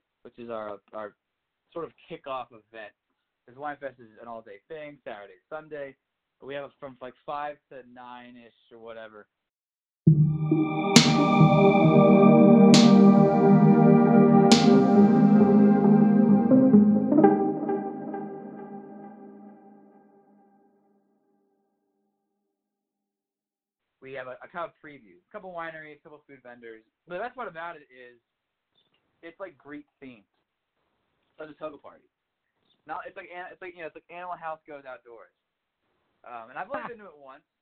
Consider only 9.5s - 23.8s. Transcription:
10.06 15.36 D#3 medium
10.06 10.95 D#3 medium
10.06 13.58 G3 medium
10.06 15.36 A#3 medium
10.06 13.58 D#4 medium
10.06 15.36 G4 medium
10.06 13.58 G4 medium
10.06 13.58 D5 medium
10.06 13.58 D6 medium
10.51 11.84 D#4 medium
10.96 11.39 D#3 medium
10.96 snare loud
11.18 12.51 D4 medium
11.40 11.83 D#3 medium
11.84 12.71 D#3 medium
12.28 13.62 D#4 medium
12.72 13.16 D#3 medium
12.72 snare loud
12.96 13.62 D4 medium
13.17 13.62 D#3 medium
13.62 14.50 G#3 medium
13.62 15.38 G#3 medium
13.62 15.38 C4 medium
14.07 15.40 G4 medium
14.51 14.94 G#3 medium
14.51 snare loud
14.73 16.07 C4 medium
14.95 15.39 G#3 medium
15.40 16.28 G#3 medium
15.84 17.17 G4 medium
16.29 16.72 G#3 medium
16.51 17.17 C4 medium
16.73 17.18 G#3 medium
17.12 21.56 D4 medium
17.18 21.62 D#4 medium
17.24 21.68 G4 medium

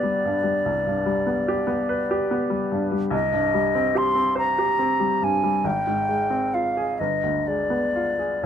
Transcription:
0.00 0.62 C2 soft
0.00 0.25 G2 soft
0.00 0.03 G3 soft
0.00 0.37 G3 soft
0.00 1.27 B3 soft
0.00 1.48 G4 soft
0.00 1.89 B4 soft
0.00 2.86 D5 soft
0.25 0.58 G2 soft
0.43 0.77 G3 soft
0.66 3.09 C2 soft
0.86 1.19 G2 soft
1.06 1.39 G3 soft
1.27 1.60 B3 soft
1.48 1.82 G4 soft
1.67 2.01 B3 soft
1.89 2.23 B4 soft
2.11 2.44 G4 soft
2.31 2.64 B3 soft
2.50 2.84 G3 soft
2.72 3.05 G2 soft
2.91 3.13 G3 soft
3.11 5.58 C2 soft
3.11 3.99 D#5 medium
3.32 3.66 G2 soft
3.54 3.87 G3 soft
3.75 4.08 C4 soft
3.95 4.28 G4 soft
3.95 4.37 C6 medium
4.15 4.49 C4 soft
4.35 4.69 C5 soft
4.35 5.25 A#5 medium
4.58 4.91 G4 soft
4.79 5.12 C4 soft
5.00 5.34 G3 soft
5.22 5.56 G2 soft
5.22 5.68 G#5 medium
5.43 5.64 G3 soft
5.64 6.94 G#1 soft
5.64 6.56 G5 medium
5.87 6.22 G#2 soft
6.09 6.44 G#3 soft
6.30 6.66 C4 soft
6.54 6.90 F4 soft
6.54 7.01 F5 medium
6.77 6.99 G#4 soft
6.99 8.40 G1 soft
6.99 7.49 D#5 soft
7.23 7.60 D2 soft
7.47 7.85 G#3 soft
7.47 8.45 D5 soft
7.70 8.08 B3 soft
7.96 8.34 F4 soft
8.19 8.44 G#4 soft

